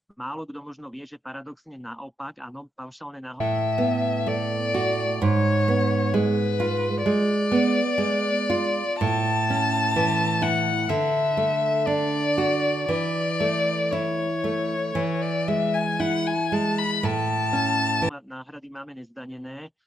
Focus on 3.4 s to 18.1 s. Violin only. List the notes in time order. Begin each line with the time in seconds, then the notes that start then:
Already playing: E5
4.28 D5
5.22 C#5
6.14 B4
7.05 D5
9.01 A5
10.42 F#5
10.89 E5
11.86 D5
12.89 D5
13.91 C#5
15.22 D5
15.48 E5
15.74 G#5
16.00 F#5
16.27 G#5
16.53 A5
16.79 B5
17.05 A5